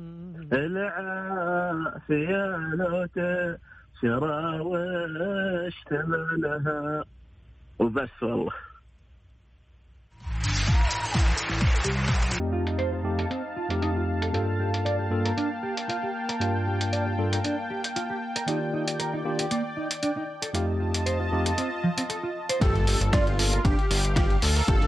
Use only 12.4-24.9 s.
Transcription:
Already playing: tine electric piano F2 A3 C4 D#4 G4, analog synth pad D#4 F5 A5
12.53 clean electric guitar F4
12.67 closed hi-hat
12.78 clean electric guitar C5, closed hi-hat
12.92 clean electric guitar F4
13.04 tine electric piano F2 A3 C4 D#4 G4
13.19 clean electric guitar A4, closed hi-hat
13.30 clean electric guitar C4, closed hi-hat
13.56 clean electric guitar F4
13.69 tine electric piano F2 A3 C4 D#4 G4, closed hi-hat
13.82 clean electric guitar D#4, closed hi-hat
13.96 clean electric guitar F4
14.22 clean electric guitar A4, closed hi-hat
14.32 tine electric piano G2 A#3 D4 F4 A4, analog synth pad A#3 G5, clean electric guitar G4, closed hi-hat
14.60 clean electric guitar G4
14.74 closed hi-hat
14.85 clean electric guitar D5, closed hi-hat
14.99 clean electric guitar G4
15.10 tine electric piano G2 A#3 D4 F4 A4
15.25 clean electric guitar A#4, closed hi-hat
15.37 clean electric guitar D4, closed hi-hat
15.63 clean electric guitar G4
15.77 closed hi-hat
15.89 clean electric guitar F4, closed hi-hat
16.03 clean electric guitar G4
16.29 clean electric guitar A#4, closed hi-hat
16.40 tine electric piano G2 A#3 D4 F4 A5, clean electric guitar G4, closed hi-hat
16.67 clean electric guitar G4
16.81 closed hi-hat
16.93 clean electric guitar D5, closed hi-hat
17.06 clean electric guitar G4
17.18 tine electric piano G2 A#3 D4 F4 A4
17.32 clean electric guitar A#4, closed hi-hat
17.44 clean electric guitar D4, closed hi-hat
17.70 clean electric guitar G4
17.84 closed hi-hat
17.96 clean electric guitar F4, closed hi-hat
18.10 clean electric guitar G4
18.36 clean electric guitar A#4, closed hi-hat
18.46 tine electric piano D#3 A#3 F4 G4 D5, analog synth pad D#3 D5, clean electric guitar D#4, closed hi-hat
18.73 clean electric guitar D#4
18.88 closed hi-hat
18.99 clean electric guitar A#4, closed hi-hat
19.13 clean electric guitar D#4
19.25 tine electric piano D#3 A#3 D4 F4 G4
19.39 clean electric guitar G4, closed hi-hat
19.51 clean electric guitar A#3, closed hi-hat
19.77 clean electric guitar D#4
19.91 closed hi-hat
20.03 clean electric guitar D4, closed hi-hat
20.17 clean electric guitar D#4
20.29 analog synth pad F4 D#5 A5
20.42 clean electric guitar A4, closed hi-hat
20.53 tine electric piano F2 A3 C4 D#4 G4, clean electric guitar F4, closed hi-hat
20.80 clean electric guitar F4
20.94 closed hi-hat
21.06 clean electric guitar C5, closed hi-hat
21.20 clean electric guitar F4
21.31 tine electric piano F2 A3 C4 D#4 G4
21.46 clean electric guitar A4, closed hi-hat
21.58 clean electric guitar C4, closed hi-hat
21.83 clean electric guitar F3
21.98 clean electric guitar C4, closed hi-hat
22.10 clean electric guitar A4, closed hi-hat
22.23 clean electric guitar F4
22.49 clean electric guitar C5, closed hi-hat
22.60 analog synth bass G1, tine electric piano A#3 D4 F4 A4, clean electric guitar G4, analog synth lead A4, analog synth pad F5, kick, closed hi-hat, ride, impact
22.75 closed hi-hat
22.87 clean electric guitar G4, open hi-hat
23.01 analog synth bass G1, closed hi-hat
23.13 analog synth lead F4, clean electric guitar D5, kick, snare, closed hi-hat, ride
23.27 clean electric guitar G4, closed hi-hat
23.38 tine electric piano A#3 D4 F4 A4, open hi-hat
23.53 clean electric guitar A#4, closed hi-hat
23.65 analog synth bass G1, clean electric guitar D4, analog synth lead G4, kick, closed hi-hat, ride
23.79 closed hi-hat
23.91 analog synth bass G1, clean electric guitar G4, analog synth lead G4, open hi-hat
24.05 closed hi-hat
24.16 clean electric guitar F4, kick, snare, closed hi-hat, ride
24.30 clean electric guitar G4, closed hi-hat
24.42 analog synth bass D2, analog synth lead A4, open hi-hat
24.56 clean electric guitar A#4, open hi-hat
24.67 analog synth bass G1, tine electric piano A#3 D4 F4 A5, clean electric guitar G4, kick, closed hi-hat, ride
24.82 snare, closed hi-hat

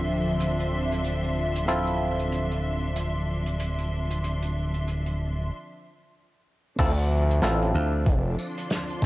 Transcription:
Already playing: analog synth bass D1, analog synth pad D3 F3 C4 E5, string section F3 D4 E5 C6, clav C4 E4 F4 A4
0.40 closed hi-hat
0.60 closed hi-hat
0.92 closed hi-hat
1.04 closed hi-hat
1.24 closed hi-hat
1.56 closed hi-hat
1.68 clav C4 E4 F4 A4, closed hi-hat
1.87 closed hi-hat
2.19 closed hi-hat
2.32 closed hi-hat
2.51 closed hi-hat
2.96 closed hi-hat
3.46 closed hi-hat
3.60 closed hi-hat
3.78 closed hi-hat
4.10 closed hi-hat
4.24 closed hi-hat
4.43 closed hi-hat
4.74 closed hi-hat
4.88 closed hi-hat
5.06 closed hi-hat
6.79 analog synth bass D2, analog synth pad D3 F3 C4 D5, clav C4 E4 F4 A4, string section D4, kick, closed hi-hat, crash
6.98 string section F3, closed hi-hat
7.30 closed hi-hat
7.42 analog synth bass A1, clav C4 E4 F4 A4, snare, closed hi-hat
7.62 closed hi-hat
7.74 slap bass D2
8.06 analog synth bass F1, kick, closed hi-hat
8.39 tambourine
8.48 string section C6
8.58 closed hi-hat
8.70 snare, closed hi-hat
8.89 closed hi-hat
9.02 analog synth bass A1, kick

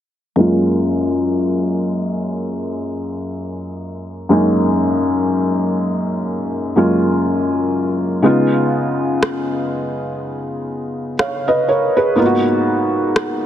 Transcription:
0.36 felt piano F#2 G#3 A#3 C#4 F4
4.29 felt piano F#2 G#3 A#3 C#4 D#4
6.76 felt piano F#2 G#3 A#3 C#4 F4
8.22 felt piano C#3 G#3 B3 D#4 F4
9.23 cross-stick
11.19 felt piano C#5 F5, cross-stick
11.48 felt piano B4 D#5
11.68 felt piano A#4 C#5
11.97 felt piano G#4 B4
12.15 felt piano G#2 A#3 B3 D#4 F4
12.26 felt piano F#4
13.16 cross-stick

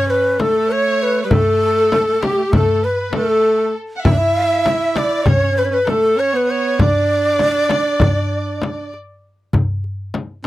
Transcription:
Already playing: alto saxophone C#4, ney C#5
0.08 violin section B4, ney B4
0.31 violin section B4
0.38 alto saxophone A3, violin section A4, ney A4, darbuka tek, frame drum
0.69 violin section C#5, ney C#5, darbuka ka
1.02 ney B4
1.23 alto saxophone G3, ney B4, violin section B4
1.30 alto saxophone A3, violin section A4, ney A4, darbuka dum, frame drum
1.92 alto saxophone A3, darbuka tek, frame drum
2.01 alto saxophone A3
2.08 alto saxophone A3
2.14 alto saxophone A3
2.20 alto saxophone A3, violin section G4, ney G4, darbuka tek, frame drum
2.28 alto saxophone A3
2.36 alto saxophone A3
2.51 alto saxophone A3, violin section A4, darbuka dum, frame drum
2.55 ney A4
2.83 violin section B4, ney B4
3.13 alto saxophone A3, violin section A4, ney A4, darbuka tek, frame drum
3.96 violin section F#5
4.04 alto saxophone E4, violin section E5, ney E5, frame drum, darbuka dum
4.12 alto saxophone D4
4.18 alto saxophone E4
4.66 darbuka tek, frame drum
4.96 violin section D5, ney D5, darbuka tek, frame drum
5.25 alto saxophone C#4, violin section C#5, ney C#5, frame drum, darbuka dum
5.34 alto saxophone C#4
5.42 alto saxophone C#4
5.51 alto saxophone C#4
5.57 alto saxophone C#4, violin section B4, ney B4
5.65 alto saxophone C#4, ney C#5
5.71 alto saxophone C#4, violin section B4, ney B4
5.87 alto saxophone A3, violin section A4, ney A4, darbuka tek, frame drum
6.17 alto saxophone C#4, violin section C#5, ney C#5, darbuka ka
6.33 alto saxophone B3, ney B4
6.48 violin section C#5, ney C#5
6.79 alto saxophone D4, violin section D5, ney D5, darbuka dum, frame drum
7.39 darbuka tek, frame drum
7.55 darbuka ka
7.69 darbuka tek, frame drum
8.00 frame drum, darbuka dum
8.32 darbuka ka
8.62 darbuka tek, frame drum
8.93 darbuka ka
9.53 frame drum, darbuka dum
9.84 darbuka ka
10.14 darbuka tek, frame drum

